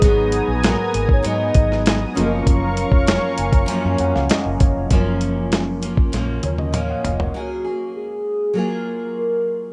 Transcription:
<<
  \new Staff \with { instrumentName = "Analog synth pad" } { \time 4/4 \key fis \major \tempo 4 = 98 << { <b dis'''>2.~ <b dis'''>8 <ais' eis'' cis'''>8~ | <ais' eis'' cis'''>1 | r1 | r1 | } \\ { <gis'' ais''>1~ | <gis'' ais''>1 | r1 | r1 | } >> }
  \new Staff \with { instrumentName = "Soft synth lead" } { \time 4/4 \key fis \major gis'4 ais'8. cis''16 dis''4. dis''8 | cis''2. r4 | r1 | fis'4 gis'4 ais'4 ais'4 | }
  \new Staff \with { instrumentName = "Synth keys" } { \time 4/4 \key fis \major << { r1 | r4. gis''16 ais''16 gis''8 fis''16 eis''16 dis''8 cis''8 | r2 r8 <ais' cis''>16 dis''16 <cis'' eis''>16 <dis'' fis''>16 dis''16 <ais' cis''>16~ | <ais' cis''>16 r2. r8. | } \\ { <fis ais b dis' gis'>2.~ <fis ais b dis' gis'>8 <fis cis' eis' gis' ais'>8~ | <fis cis' eis' gis' ais'>2.~ <fis cis' eis' gis' ais'>8 r8 | <fis cis' eis' ais'>1 | r1 | } >> }
  \new Staff \with { instrumentName = "Steel-string acoustic guitar" } { \time 4/4 \key fis \major <gis, fis b dis'>4 <gis, fis b dis'>4 <gis, fis b dis'>4. <fis, eis ais cis'>8~ | <fis, eis ais cis'>4 <fis, eis ais cis'>4 <fis, eis ais cis'>2 | <fis, eis ais cis'>4. <eis ais cis'>8 <fis, eis ais cis'>4 <eis ais cis'>4 | <fis ais gis'>8 <ais gis'>4. <fis ais eis' gis'>2 | }
  \new Staff \with { instrumentName = "Fingered electric bass" } { \clef bass \time 4/4 \key fis \major gis,,8. ais,,8 r16 gis,,8 gis,8 gis,,4 fis,,8 | fis,,8. eis,,8 r16 fis,,8 r16 fis,16 eis,16 cis,16 r16 fis,,16 fis,,16 eis,,16 | fis,,2 ais,,8 dis,4 eis,,8 | r1 | }
  \new DrumStaff \with { instrumentName = "Drums" } \drummode { \time 4/4 <hh bd>8 hh8 <hh sn>8 hh16 bd16 hh8 <hh bd>16 sn16 <hh sn>8 hh8 | <hh bd>8 hh16 bd16 <hh sn>8 hh16 <hh bd>16 hh8 hh16 sn16 <hh sn>8 <hh bd>8 | <hh bd>8 hh8 <hh sn>8 hh16 bd16 <hh sn>8 <hh tommh>16 tommh16 <hh toml>8 <hh tomfh>16 tomfh16 | r4 r4 r4 r4 | }
>>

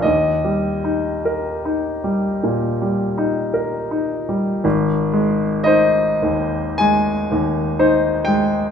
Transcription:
<<
  \new Staff \with { instrumentName = "Grand piano" } { \time 4/4 \key ees \major \tempo 4 = 55 ees''2. r4 | \key aes \major r4 ees''4 aes''4. g''8 | }
  \new Staff \with { instrumentName = "Grand piano" } { \clef bass \time 4/4 \key ees \major \tuplet 3/2 { ees,8 g8 ees'8 bes'8 ees'8 g8 bes,8 g8 ees'8 bes'8 ees'8 g8 } | \key aes \major aes,,8 aes8 <ees' c''>8 ees,8 aes8 ees,8 <ees' c''>8 aes8 | }
>>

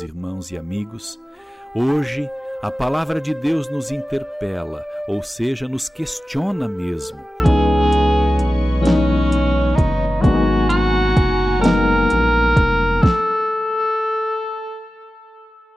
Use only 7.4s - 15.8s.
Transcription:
<<
  \new Staff \with { instrumentName = "String section" } { \time 6/8 \key aes \dorian \tempo 4. = 43 <b' des'' ees'' des'''>2. | <ges'' aes'' bes''>2. | r2. | }
  \new Staff \with { instrumentName = "Tenor saxophone" } { \time 6/8 \key aes \dorian aes'4 r8 des'4 ees'8 | ges'8 ges'4 bes'4. | a'2 r4 | }
  \new Staff \with { instrumentName = "Reed electric piano" } { \time 6/8 \key aes \dorian <fes aes ces' des' ees'>4 r8 <fes aes ces' des' ees'>4 r8 | <ges aes bes ces' d' ees'>4 r8 <ges aes bes ces' ees'>4 r8 | r2. | }
  \new Staff \with { instrumentName = "Analog synth bass" } { \clef bass \time 6/8 \key aes \dorian des,4 ces,4. ges,,8 | aes,,4 ges,,4 bes,,8 f,,8 | r2. | }
  \new DrumStaff \with { instrumentName = "Drums" } \drummode { \time 6/8 <hh bd>8 hh8 hh8 <hh sn>8 hh8 <hh bd>8 | <hh bd>8 hh8 <hh bd>8 <hh sn>8 hh8 <hh bd>8 | <bd sn>4. r4. | }
>>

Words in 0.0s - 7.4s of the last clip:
irmãos e amigos, hoje a palavra de Deus nos interpela, ou seja, nos questiona mesmo,